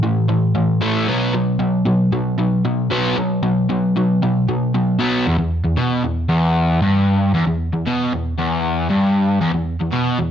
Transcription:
overdriven electric guitar
0.03 A2 E3
0.28 A2 E3
0.55 A2 E3
0.81 A2 E3 A3
1.07 B2 F#3 B3
1.34 B2 F#3
1.59 B2 F#3
1.85 B2 F#3
2.13 B2 F#3
2.39 B2 F#3
2.65 B2 F#3
2.90 B2 F#3 B3
3.17 B2 F#3
3.43 B2 F#3
3.69 B2 F#3
3.96 B2 F#3
4.22 B2 F#3
4.49 B2 F#3
4.74 B2 F#3
4.99 B2 F#3 B3
5.26 E2
5.39 E2
5.64 E2
5.77 B2
6.03 E2
6.29 E2
6.82 G2
7.34 E2
7.47 E2
7.73 E2
7.86 B2
8.13 E2
8.38 E2
8.90 G2
9.41 E2
9.54 E2
9.81 E2
9.92 B2
10.19 E2

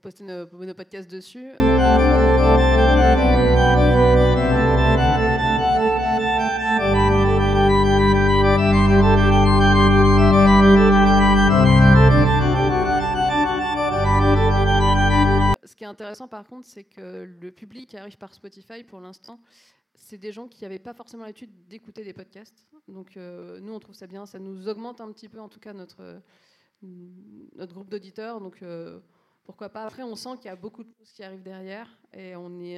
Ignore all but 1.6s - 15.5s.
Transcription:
pipe organ
Already playing: C2 C3
1.60 A4
1.78 F#5
1.83 A3
1.98 D4 D5
2.12 A3
2.18 A4
2.37 D5
2.42 A3
2.57 A5
2.71 A3
2.77 G5
2.86 D4
2.96 F#5
3.01 A3
3.17 B1 B2 D5
3.31 B3
3.36 B4
3.56 G5
3.60 B3
3.75 D4 D5
3.91 B3
3.96 B4
4.15 D5
4.21 B3
4.36 C2 C3 E5
4.51 A3
4.57 A4
4.77 A5
4.82 A3
4.97 D2 D3 F#5
5.13 A3
5.17 A4
5.38 A5
5.43 A3
5.58 F#5
5.74 A3
5.79 A4
5.98 F#5
6.03 A3
6.18 A5
6.34 A3
6.39 G5
6.59 A5
6.64 A3
6.79 G1 G2 D5
6.94 B5
7.09 G3 G4
7.24 A4
7.39 G4
7.54 G5
7.69 B5
7.84 G5
7.98 G3 B5
8.14 G4
8.28 B5
8.43 D5
8.58 G1 G2 E5
8.72 C6
8.87 G3 G4
9.02 A4
9.16 G4
9.31 G5
9.45 C6
9.60 G5
9.74 G3 C6
9.89 G4
10.04 C6
10.18 E5
10.32 G1 G2 D5
10.47 B5
10.61 G3 G4
10.76 A4
10.91 G4
11.05 G5
11.20 B5
11.35 G5
11.49 C2 C3 E5
11.65 C6
11.80 G3 G4
11.95 A4
12.09 D2 D3 D5
12.25 A5
12.40 D4 F#4
12.54 G4
12.70 F#4
12.85 F#5
13.00 A5
13.15 F#5
13.29 D4 A5
13.45 F#4
13.59 A5
13.75 D5
13.90 G1 G2 D5
14.05 B5
14.20 D4 G4
14.36 A4
14.50 G4
14.65 G5
14.80 B5
14.95 G5
15.10 D4 B5
15.25 G4
15.40 B5

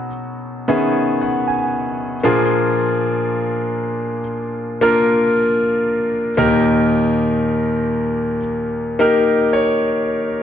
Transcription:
grand piano
Already playing: B2 F#3 B3 C#4 D#4 F#4
0.68 D#3 B3 C#4 G#4 E5
1.22 F#5
1.48 G#5
2.23 A#2 F3 A#3 D4 F4 G#4
4.81 A#3 D4 F4 A#4
6.37 D#2 A#2 A#3 D#4 G4 A#4
8.99 A#3 D#4 G4 A#4
9.53 C#5

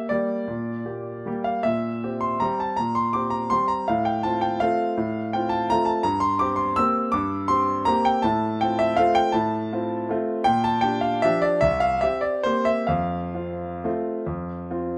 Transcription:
grand piano
0.09 G3 A#3 G4 D5
0.48 A#2
0.85 A#3 G4
1.26 G3 A#3 G4
1.44 F5
1.63 A#2 E5
2.04 C4 G4
2.21 C6
2.40 G3 C4 G4 A#5
2.60 A5
2.77 A#2 A#5
2.95 C6
3.13 C4 G4 D6
3.30 A#5
3.50 G3 C4 G4 C6
3.68 A#5
3.88 A2 F5
4.05 G5
4.23 C4 F4 A5
4.41 G5
4.60 A3 C4 F4 F5
4.97 A2
5.33 C4 F4 G5
5.49 A5
5.70 A3 C4 F4 A#5
5.85 A5
6.03 G2 A#5
6.20 C6
6.39 C4 G4 D6
6.56 C6
6.76 A#3 C4 G4 E6
7.12 G2 D6
7.48 C4 G4 C6
7.85 A#3 C4 G4 A#5
8.05 G5
8.22 A2 A5
8.61 C4 F4 G5
8.79 E5
8.97 A3 C4 F4 F5
9.15 G5
9.32 A2 A5
9.73 C4 F4
10.09 A3 C4 F4
10.44 A#2 G5
10.64 A5
10.81 D4 G4 G5
11.01 F5
11.22 F3 D4 G4 E5
11.42 D5
11.61 C2 E5
11.80 F5
12.01 C4 G4 E5
12.21 D5
12.43 A#3 C4 G4 C5
12.65 E5
12.87 F2 F5
13.35 C4 F4
13.84 A3 C4 F4
14.27 F2
14.71 C4 F4

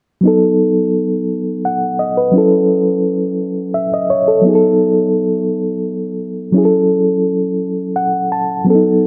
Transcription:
reed electric piano
0.21 F#3 B3
0.25 D#4 A4
1.65 F#5
1.99 D#5
2.17 B4
2.32 F#3 C#4
2.36 E4 A4
3.74 E5
3.94 D#5
4.10 C#5
4.28 A4
4.42 F#3 B3
4.47 D#4 G#4
4.55 A4
6.52 F#3 C#4
6.56 E4 G#4
6.65 A4
7.96 F#5
8.32 A5
8.64 F#3 B3 C#4
8.70 A4
8.75 D#4

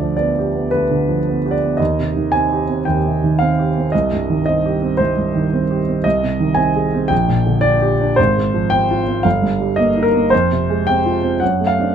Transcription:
grand piano
Already playing: D2 D3 D5
0.01 F3
0.17 B3 D5
0.39 G4
0.56 B3
0.71 D2 B4
0.91 D3
1.09 F3
1.29 B3
1.46 G4
1.51 D5
1.63 B3
1.77 D#2 D#5
1.99 C3
2.16 D#3
2.32 C4 G#5
2.52 G4
2.70 C4
2.85 D#2 G5
3.06 C3
3.24 D#3
3.39 C4 F5
3.59 G4
3.77 C4
3.92 C2 D#5
4.12 G2
4.30 D#3
4.46 C4 D#5
4.66 G4
4.82 C4
4.97 C2 C5
5.17 G2
5.35 D#3
5.54 C4
5.71 G4
5.89 C4
6.04 C2 D#5
6.23 C3
6.40 D#3
6.55 C4 G#5
6.76 G#4
6.94 C4
7.08 A#1 G5
7.28 A#2
7.47 D3
7.61 D4 D5
7.81 G4
8.01 D4
8.16 G#1 C5
8.37 G#2
8.54 F3
8.70 C4 G5
8.91 F4
9.07 C4
9.23 G1 F5
9.42 G2
9.60 G3
9.76 A#3 D#5
9.96 D#4
10.03 A#4
10.15 A#3
10.30 F2 C5
10.52 C3
10.70 G#3
10.87 C4 G5
11.06 F4
11.23 C4
11.40 F#2 F#5
11.61 A3
11.67 F5
11.79 C4 D4

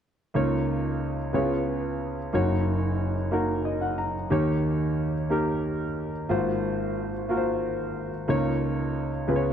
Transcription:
grand piano
0.34 C#2 C#3 A#3 D#4 F4 C#5
1.33 C#2 C#3 B3 E4 G#4 C#5
1.40 F4
2.33 F#1 F#2 A#3 D#4 F#4 C#5
3.31 A#3 D#4 F#4 A#4
3.65 D#5
3.81 F#5
3.98 A#5
4.30 D#2 D#3 A#3 D#4 G4 C#5
5.29 A#3 D#4 G4 A#4
6.29 G#1 G#2 A#3 F4 F#4 C5
7.29 A#3 F4 F#4 A#4
7.37 C5
8.28 C#2 C#3 A#3 D#4 F4 C#5
9.28 C#2 C#3 B3 F4 G#4 B4
9.36 C#5

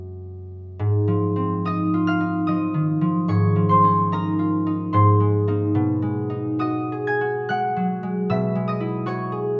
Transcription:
harp
Already playing: F#2 G#3 C#4 E4 A#4 C#5
0.79 G#2
1.08 F3
1.36 C4
1.65 D#4 D#5 D#6
1.94 F4
2.07 F5 F6
2.20 D#4
2.47 F3 D#5 D#6
2.74 D#3
3.01 F3
3.28 G#2 C#5 C#6
3.56 F3
3.69 C5 C6
3.84 C#4
4.12 D#4 A#4 A#5
4.39 F4
4.67 D#4
4.93 G#2 C5 C6
5.20 G#3
5.48 A#3 D#4
5.75 B2
6.02 G#3
6.30 D#4
6.59 F#4 D#5 D#6
6.92 G#4
7.07 G#5 G#6
7.21 F#4
7.49 G#3 F#5 F#6
7.76 F#3
8.03 G#3
8.30 B2 E5 E6
8.55 G#3
8.68 D#5 D#6
8.80 E4
9.06 F#4 C#5 C#6
9.32 G#4

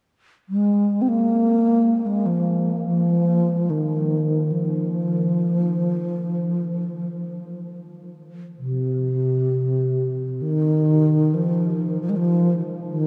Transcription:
bass flute
0.49 G#3
1.02 C4
1.08 A#3
2.06 G#3
2.26 F3
2.86 F3
3.70 D#3
4.52 F3
8.58 C3
10.42 D#3
11.34 F3
12.01 F3
12.09 G#3
12.16 F3
12.88 D#3

